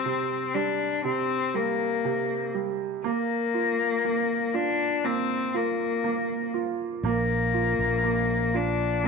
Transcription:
Already playing: C3 G3 C4
0.05 C3
0.54 G3 D4
1.04 C3 C4
1.54 G3 A#3
2.05 C3
2.54 G3
3.04 A#3
3.54 F4
4.05 A#3
4.54 D4 F4
5.04 A#3 C4
5.54 A#3 F4
6.04 A#3
6.54 F4
7.03 A#1 A#3
7.54 F4
7.79 A#1
8.04 A#3
8.54 D4 F4
9.04 A#3

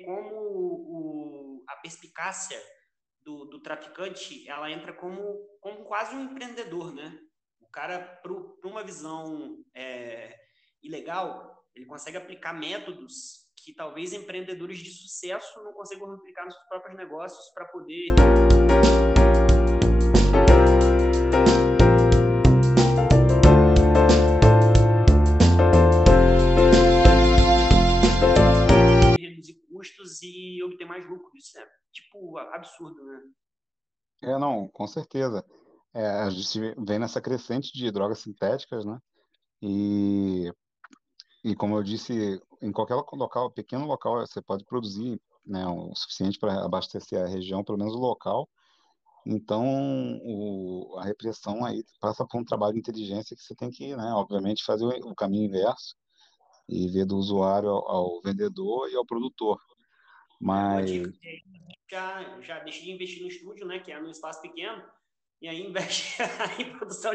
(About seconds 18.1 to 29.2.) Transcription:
18.17 A#1 A#2 F3 C#4 F4 G4 A#4, kick, closed hi-hat
18.36 closed hi-hat
18.50 kick, closed hi-hat
18.69 C#4 F4 G4 A#4, closed hi-hat
18.83 snare, closed hi-hat
19.16 A#1 C#4 F4 G4 A#4, kick, closed hi-hat
19.34 closed hi-hat
19.49 kick, closed hi-hat
19.67 closed hi-hat
19.82 A#1, kick, closed hi-hat
20.01 closed hi-hat
20.14 G1, snare, closed hi-hat
20.33 C#4 F4 G4 A4
20.47 C2 C3 G3 C4 F4 G4 A#4, kick, closed hi-hat
20.66 closed hi-hat
20.81 closed hi-hat
20.99 closed hi-hat
21.13 closed hi-hat
21.32 C4 F4 G4 A#4, closed hi-hat
21.46 snare, closed hi-hat
21.80 A#1 C4 F4 G4 A#4, kick, closed hi-hat
21.98 closed hi-hat
22.12 kick, closed hi-hat
22.44 C2, kick, closed hi-hat
22.63 closed hi-hat
22.77 A#4 G5, snare, closed hi-hat
22.96 A4 F5, closed hi-hat
23.10 C2 F4 D5, kick, closed hi-hat
23.29 E4 C5, closed hi-hat
23.43 D2 D3 A3 D4 F4 A4 C5, kick, closed hi-hat
23.76 kick, closed hi-hat
23.95 D4 F4 A4 C5, closed hi-hat
24.09 snare, closed hi-hat
24.28 closed hi-hat
24.42 A2 D4 F4 A4 C5, kick, closed hi-hat
24.61 closed hi-hat
24.75 kick, closed hi-hat
25.07 D2, kick, closed hi-hat
25.26 closed hi-hat
25.40 F2, snare, closed hi-hat
25.59 D4 F4 A4 C5
25.73 E2 D4 F4 A4 C5, closed hi-hat
25.92 closed hi-hat
26.05 F1 C3 C4 F4 A4 C5 F5, kick, closed hi-hat
26.39 closed hi-hat
26.57 C4 F4 A4 C5, closed hi-hat
26.72 snare, closed hi-hat
26.91 closed hi-hat
27.04 A1 C4 F4 A4 C5, kick, closed hi-hat
27.24 closed hi-hat
27.38 kick, closed hi-hat
27.57 snare
27.71 F1, kick, closed hi-hat
27.89 closed hi-hat
28.03 snare, closed hi-hat
28.22 C4 F4 A4 C5
28.36 A1 C4 F4 A4 D5, kick, closed hi-hat
28.55 closed hi-hat
28.69 A#1 A#2 F3 C#4 F4 G4 A#4 G5, kick, closed hi-hat
28.88 closed hi-hat
29.02 kick, closed hi-hat

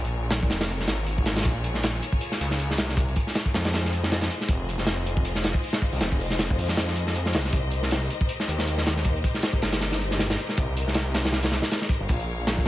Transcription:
Already playing: A#1 F4 G#4 A#4 C#5
0.05 closed hi-hat
0.31 snare, closed hi-hat
0.43 kick
0.50 F1, snare, closed hi-hat
0.61 snare, closed hi-hat
0.70 closed hi-hat
0.80 snare
0.87 G#1, snare, closed hi-hat
1.07 closed hi-hat
1.18 kick
1.26 snare, closed hi-hat
1.36 snare, closed hi-hat
1.41 snare, closed hi-hat
1.45 A#1, kick, closed hi-hat
1.64 closed hi-hat
1.75 snare
1.83 snare, closed hi-hat
2.03 closed hi-hat
2.12 kick
2.21 closed hi-hat
2.32 snare
2.41 C#2, closed hi-hat
2.51 snare
2.60 closed hi-hat
2.71 snare
2.78 C2, snare, closed hi-hat
2.89 snare
2.97 kick, closed hi-hat
3.08 closed hi-hat
3.16 kick, closed hi-hat
3.27 snare
3.35 snare, closed hi-hat
3.46 kick
3.54 F2, snare, closed hi-hat
3.65 snare, closed hi-hat
3.73 F4 C5 D#5, snare, closed hi-hat
3.85 snare
3.93 closed hi-hat
4.03 snare
4.12 snare, closed hi-hat
4.21 snare, closed hi-hat
4.31 closed hi-hat
4.41 snare
4.49 F1, kick, closed hi-hat
4.69 closed hi-hat
4.78 F1, snare
4.87 snare, closed hi-hat
5.06 closed hi-hat
5.17 kick
5.25 closed hi-hat
5.35 snare
5.44 snare, closed hi-hat
5.54 kick
5.63 open hi-hat
5.73 snare, closed hi-hat
5.82 kick
5.92 C2, open hi-hat
6.01 F1, snare, closed hi-hat
6.12 kick
6.20 open hi-hat
6.30 snare
6.39 snare, closed hi-hat
6.50 kick
6.58 F2, open hi-hat
6.69 snare
6.77 snare, closed hi-hat
6.88 snare
6.96 closed hi-hat
7.07 snare
7.15 closed hi-hat
7.26 snare
7.33 C2, snare, closed hi-hat
7.45 snare
7.52 C2 G4 A#4, kick, closed hi-hat
7.71 closed hi-hat
7.82 snare
7.91 snare, closed hi-hat
8.10 closed hi-hat
8.21 kick
8.29 closed hi-hat
8.40 snare
8.48 D#2, closed hi-hat
8.59 snare
8.67 closed hi-hat
8.78 snare
8.86 D#2, snare, closed hi-hat
8.97 snare
9.05 kick, closed hi-hat
9.16 closed hi-hat
9.24 kick, closed hi-hat
9.34 snare
9.42 snare, closed hi-hat
9.53 kick
9.62 G1, snare, closed hi-hat
9.72 snare, closed hi-hat
9.81 snare, closed hi-hat
9.92 snare
10.01 closed hi-hat
10.11 snare
10.19 snare, closed hi-hat
10.30 snare, closed hi-hat
10.39 closed hi-hat
10.49 snare
10.57 C2, kick, closed hi-hat
10.77 closed hi-hat
10.87 C2, snare
10.94 snare, closed hi-hat
11.14 snare, closed hi-hat
11.25 snare, closed hi-hat
11.33 snare, closed hi-hat
11.43 snare, closed hi-hat
11.52 snare, closed hi-hat
11.62 snare, closed hi-hat
11.71 snare, closed hi-hat
11.82 snare
11.89 kick, closed hi-hat
12.00 G1
12.09 A#1 G#4 C#5 F5, kick, closed hi-hat
12.20 closed hi-hat
12.47 snare, closed hi-hat
12.58 kick

